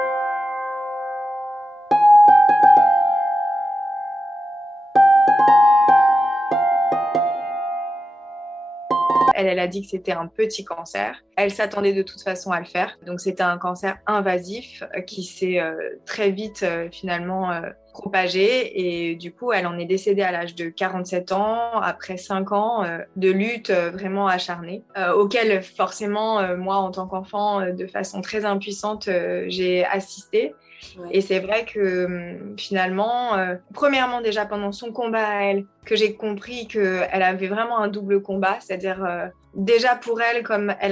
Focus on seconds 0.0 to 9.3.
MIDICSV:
0, 0, Header, 1, 2, 480
1, 0, Start_track
1, 0, Tempo, 500000
1, 8941, End_track
2, 0, Start_track
2, 0, Title_t, "Santur"
2, 0, Program_c, 0, 15
2, 0, Note_on_c, 0, 72, 67
2, 0, Note_on_c, 0, 75, 74
2, 0, Note_on_c, 0, 77, 69
2, 0, Note_on_c, 0, 79, 63
2, 1221, Note_off_c, 0, 75, 0
2, 1527, Note_off_c, 0, 79, 0
2, 1737, Note_off_c, 0, 77, 0
2, 1834, Note_on_c, 0, 80, 84
2, 2189, Note_on_c, 0, 79, 69
2, 2240, Note_off_c, 0, 72, 0
2, 2246, Note_off_c, 0, 80, 0
2, 2390, Note_on_c, 0, 80, 76
2, 2448, Note_off_c, 0, 79, 0
2, 2525, Note_on_c, 0, 79, 74
2, 2583, Note_off_c, 0, 80, 0
2, 2656, Note_on_c, 0, 77, 60
2, 4513, Note_off_c, 0, 79, 0
2, 4756, Note_on_c, 0, 79, 80
2, 4788, Note_off_c, 0, 77, 0
2, 5065, Note_on_c, 0, 80, 75
2, 5122, Note_off_c, 0, 79, 0
2, 5174, Note_on_c, 0, 84, 58
2, 5257, Note_on_c, 0, 82, 85
2, 5648, Note_on_c, 0, 79, 78
2, 5705, Note_off_c, 0, 80, 0
2, 6253, Note_on_c, 0, 77, 71
2, 6642, Note_on_c, 0, 75, 64
2, 6846, Note_off_c, 0, 84, 0
2, 6858, Note_off_c, 0, 77, 0
2, 6862, Note_on_c, 0, 77, 65
2, 7052, Note_off_c, 0, 82, 0
2, 7635, Note_off_c, 0, 79, 0
2, 8549, Note_on_c, 0, 84, 76
2, 8733, Note_on_c, 0, 82, 63
2, 8782, Note_off_c, 0, 84, 0
2, 8786, Note_on_c, 0, 84, 60
2, 8837, Note_off_c, 0, 82, 0
2, 8841, Note_on_c, 0, 82, 71
2, 8906, Note_on_c, 0, 79, 77
2, 8930, Note_off_c, 0, 75, 0
2, 8941, Note_off_c, 0, 77, 0
2, 8941, Note_off_c, 0, 79, 0
2, 8941, Note_off_c, 0, 82, 0
2, 8941, Note_off_c, 0, 84, 0
2, 8941, End_track
0, 0, End_of_file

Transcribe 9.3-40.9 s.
Elle, elle a dit que c'était un petit cancer. Elle s'attendait de toute façon à le faire. Donc c'était un cancer invasif euh, qui s'est très vite finalement propagé et du coup elle en est décédée à l'âge de 47 ans après 5 ans de lutte vraiment acharnée auquel forcément moi en tant qu'enfant de façon très impuissante j'ai assisté et c'est vrai que hum, finalement, euh, premièrement déjà pendant son combat à elle, que j'ai compris qu'elle avait vraiment un double combat, c'est-à-dire euh, déjà pour elle, comme elle